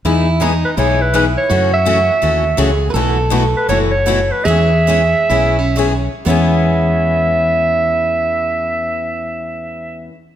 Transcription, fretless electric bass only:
X:1
M:4/4
L:1/8
Q:"Swing" 1/4=150
K:E
V:1 name="Fretless electric bass" clef=bass
E,,4 B,,,4 | F,,4 D,,2 C,,2 | B,,,4 F,,,4 | E,,4 B,,,4 |
E,,8- | E,,8 |]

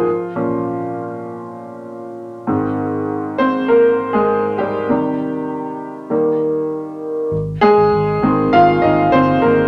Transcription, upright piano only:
X:1
M:4/4
L:1/16
Q:1/4=99
K:Ab
V:1 name="Upright piano"
[F,F]8- [F,F]2 z6 | z6 [Cc]2 [B,B]3 [A,A]3 [G,G]2- | [G,G]8- [G,G]2 z6 | z2 [A,A]6 [Ff]2 [Ee]2 [Cc]2 [B,B]2 |]
V:2 name="Upright piano" clef=bass
z2 [B,,F,D]2 z12 | [A,,E,C]6 z8 z2 | [C,E,G,]2 z6 [E,G,B,]6 z2 | z6 [E,A,C]8- [E,A,C]2 |]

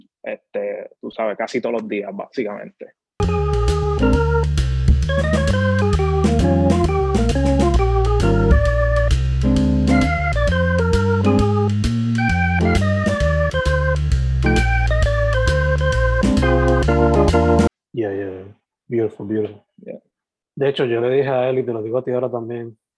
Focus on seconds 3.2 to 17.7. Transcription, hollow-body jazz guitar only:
X:1
M:4/4
L:1/8
Q:"Swing" 1/4=132
K:Bbmix
V:1 name="Hollow-body jazz guitar"
z3 [A,CD] z4 | z6 [E,G,_DF] z | z6 [E,G,_DF] z | z3 [A,CD]2 [A,CD] z2 |
z3 [A,CD] z4 | z [F,=A,EG] z6 | z [F,=A,EG] z6 | z [A,CD] z6 |]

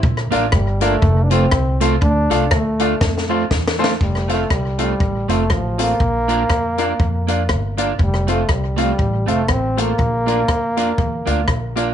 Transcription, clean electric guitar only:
X:1
M:4/4
L:1/8
Q:"Swing" 1/4=120
K:F
V:1 name="Clean electric guitar"
z [B,DF] z [B,DF] z [A,CF] z [A,CF] | z [A,DF] z [A,DF] z [A,CF] z [A,CF] | z [A,CF] z [A,CF] z [A,CF] z [A,CF] | z [B,DF] z [B,DF] z [B,DF] z [B,DF] |
z [A,CF] z [A,CF] z [A,CF] z [A,CF] | z [B,DF] z [B,DF] z [B,DF] z [B,DF] |]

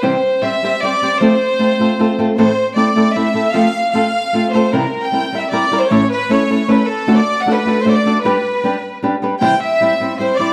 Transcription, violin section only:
X:1
M:3/4
L:1/16
Q:1/4=154
K:C
V:1 name="Violin section"
c4 e4 d4 | c8- c2 z2 | c4 d4 e4 | f4 f6 c2 |
_B3 g4 e d3 c | ^c2 B2 c4 B2 A2- | A d3 ^f B3 c d3 | B8 z4 |
g2 e6 c2 d2 |]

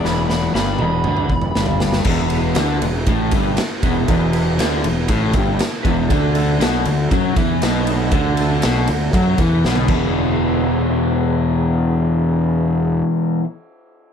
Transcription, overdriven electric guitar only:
X:1
M:4/4
L:1/8
Q:1/4=119
K:Emix
V:1 name="Overdriven electric guitar" clef=bass
E,,2 =G,, E,, D, E,, G,,2 | E,,2 D, E,, A,, =G,, z E,, | E,,2 D, E,, A,, =G,, z E,, | D,2 B,, D, F, E, B,,2 |
D,2 B,, D, F, E, B,, [E,,B,,E,]- | [E,,B,,E,]8- | [E,,B,,E,]8 |]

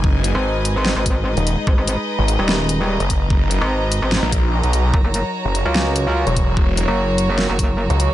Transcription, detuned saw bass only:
X:1
M:4/4
L:1/16
Q:1/4=147
K:G#m
V:1 name="Detuned saw bass" clef=bass
F,,,3 z8 z2 D,,,2 z | z4 z G,,,2 z6 F,,,3- | F,,,3 z6 A,,,4 B,,,3 | z4 z F,,,2 z6 E,,,3- |
E,,,3 z8 z2 C,,2 z |]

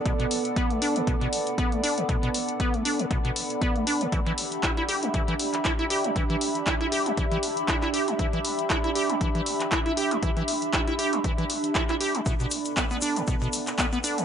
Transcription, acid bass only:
X:1
M:4/4
L:1/16
Q:"Swing 16ths" 1/4=118
K:Edor
V:1 name="Acid bass" clef=bass
B,, B,, z2 B, A, D D, B,, B,, z2 B, A, D D, | B,, B,, z2 B, A, D D, B,, B,, z2 B, A, D D, | E, E, z2 E E G G, E, E, z2 E E G G, | E, E, z2 E E G G, E, E, z2 E E G G, |
E, E, z2 E E G G, E, E, z2 E E G G, | E, E, z2 E E G G, E, E, z2 E E G G, | B,, B,, z2 B, B, D D, B,, B,, z2 B, B, D D, |]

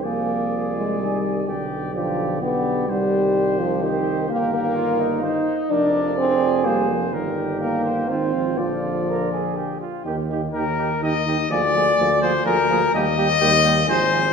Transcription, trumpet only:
X:1
M:3/4
L:1/8
Q:1/4=126
K:Cm
V:1 name="Trumpet"
d6 | d2 d2 d2 | c4 c2 | [K:Eb] B4 c2 |
d4 c2 | B2 B c c2 | d4- d z | z2 B2 e2 |
d3 c B2 | e4 c2 |]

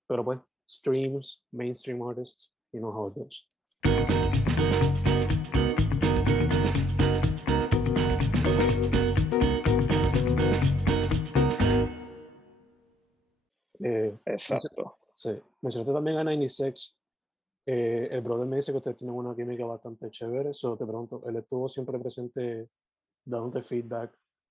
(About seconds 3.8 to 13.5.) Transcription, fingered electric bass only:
X:1
M:4/4
L:1/16
Q:"Swing 16ths" 1/4=124
K:G#m
V:1 name="Fingered electric bass" clef=bass
G,,,2 F,,,2 G,,, D,, F,,,8 C,, z | G,,,2 F,,,2 G,,, D,, F,,,8 C,, z | G,,,2 F,,,2 G,,, D,, F,,,8 C,, z | G,,,2 F,,,2 G,,, D,, F,,,8 C,, z |
G,,,2 z12 z2 |]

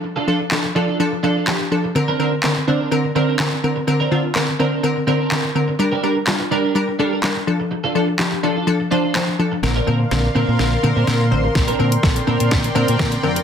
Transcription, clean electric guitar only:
X:1
M:4/4
L:1/16
Q:1/4=125
K:Bb
V:1 name="Clean electric guitar"
z [DFA] [DFA] z3 [DFA] [DFA] z2 [DFA] [DFA] z4 | z [CDB] [CDB] z3 [CDB] [CDB] z2 [CDB] [CDB] z4 | z [CDB] [CDB] z3 [CDB] [CDB] z2 [CDB] [CDB] z4 | z [DGB] [DGB] z3 [DGB] [DGB] z2 [DGB] [DGB] z4 |
z [DFA] [DFA] z3 [DFA] [DFA] z2 [DFA] [DFA] z4 | z [CDB] [CDB] z3 [CDB] [CDB] [CDB] z2 [CDB] z4 | z [CDB] [CDB] z3 [CDB] [CDB] z2 [CDB] [CDB] z4 |]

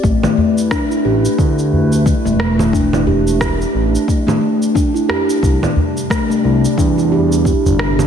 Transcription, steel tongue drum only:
X:1
M:4/4
L:1/16
Q:"Swing 16ths" 1/4=89
K:Am
V:1 name="Steel tongue drum"
A, A, A, z D E G z4 z A, A, A, z | D E G z4 z A, A, A, z D E G z | z4 A, A, A, z D E G z4 z |]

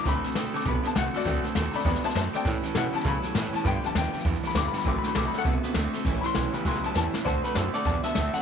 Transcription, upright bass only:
X:1
M:4/4
L:1/8
Q:"Swing" 1/4=200
K:Dmix
V:1 name="Upright bass" clef=bass
D,, z C,, z B,,, z C,, z | D,, z _E,, z =E,, z F,, z | A,, z B,, z ^C, z A,, z | G,, z _E,, z =E,, z D,, z |
A,,, z B,,, z C,, z D,, z | A,,, z B,,, z ^C,, z E,, z | D,, z F,, z E,, z D,, z |]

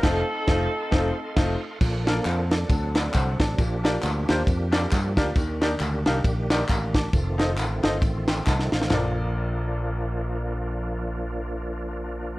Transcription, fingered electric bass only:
X:1
M:4/4
L:1/8
Q:"Swing" 1/4=135
K:Bb
V:1 name="Fingered electric bass" clef=bass
F,,, z F,,, z F,,, z F,,, z | B,,,2 F,,2 D,,2 C,, A,,, | B,,,2 D,, E,, F,,2 G,, D,, | E,,2 D,, C,, B,,,2 A,,,2 |
F,,,2 A,,, G,,, A,,,2 C,, A,,, | B,,,8- | B,,,8 |]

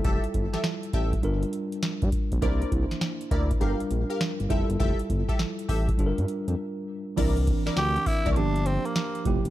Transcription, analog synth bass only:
X:1
M:4/4
L:1/16
Q:"Swing 16ths" 1/4=101
K:Gdor
V:1 name="Analog synth bass" clef=bass
F,,, z G,,, z3 A,,,2 G,,,2 z3 G,, z B,,, | C,,2 C,, z3 D,,2 G,,, B,,, B,,, z2 G,,, F,,, G,,, | F,,, z G,,, z3 A,,,2 G,,, G,, z F,, z4 | C,,3 z D,,2 z C,, G,,,4 z2 F,,, G,,, |]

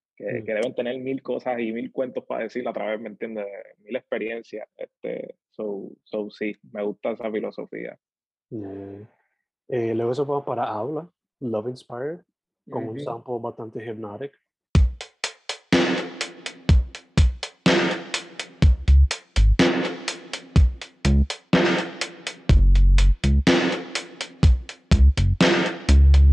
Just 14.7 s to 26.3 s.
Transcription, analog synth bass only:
X:1
M:4/4
L:1/16
Q:1/4=62
K:C#mix
V:1 name="Analog synth bass" clef=bass
z16 | C,, C,, z G,,, z6 C,, z4 z | F,,,2 z C,, z6 C,, F,,, z2 C,,2 |]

